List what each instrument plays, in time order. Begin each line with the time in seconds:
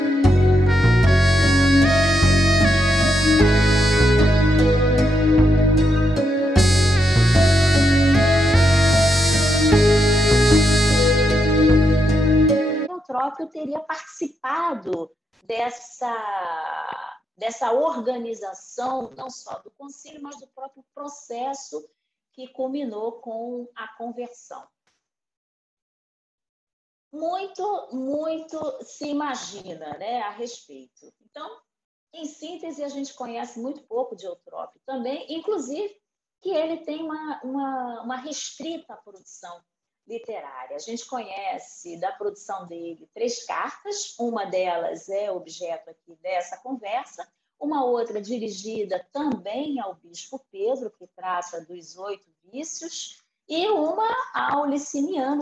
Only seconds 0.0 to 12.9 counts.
Already playing: twelve-string acoustic guitar C#4
0.24 analog synth bass F#1, twelve-string acoustic guitar F#4
0.68 muted trumpet A#4
0.84 analog synth bass A#1
1.03 analog synth bass F#1, twelve-string acoustic guitar E4, muted trumpet C#5
1.42 twelve-string acoustic guitar C#4
1.82 twelve-string acoustic guitar E4, muted trumpet D#5
2.22 analog synth bass F#1
2.60 twelve-string acoustic guitar E4
2.65 muted trumpet C#5
3.00 twelve-string acoustic guitar D#4
3.39 analog synth bass G#1, twelve-string acoustic guitar G#4, muted trumpet B4
4.00 analog synth bass B1
4.19 analog synth bass G#1, twelve-string acoustic guitar D#4
4.59 twelve-string acoustic guitar B3
4.98 twelve-string acoustic guitar D#4
5.38 analog synth bass G#1
5.77 twelve-string acoustic guitar D#4
6.16 twelve-string acoustic guitar C#4
6.56 analog synth bass F#1, twelve-string acoustic guitar F#4, muted trumpet G#4
6.97 muted trumpet F#4
7.16 analog synth bass A#1
7.35 analog synth bass F#1, twelve-string acoustic guitar E4
7.74 twelve-string acoustic guitar C#4
8.14 twelve-string acoustic guitar E4, muted trumpet G#4
8.54 analog synth bass F#1, muted trumpet A#4
8.93 twelve-string acoustic guitar E4
9.33 twelve-string acoustic guitar D#4
9.72 analog synth bass G#1, twelve-string acoustic guitar G#4, muted trumpet G#4
10.31 analog synth bass B1
10.50 analog synth bass G#1, twelve-string acoustic guitar D#4
10.90 twelve-string acoustic guitar B3
11.30 twelve-string acoustic guitar D#4
11.69 analog synth bass G#1
12.09 twelve-string acoustic guitar D#4
12.49 twelve-string acoustic guitar C#4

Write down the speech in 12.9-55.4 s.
Eutrópio teria participado dessa, dessa organização, não só do concílio, mas do próprio processo que culminou com a conversão. Muito, muito se imagina né, a respeito. Então, em síntese, a gente conhece muito pouco de Eutrópio também, inclusive que ele tem uma, uma, uma restrita produção literária. A gente conhece da produção dele três cartas, uma delas é objeto aqui dessa conversa, uma outra dirigida também ao bispo Pedro, que trata dos oito vícios, e uma ao Liciniano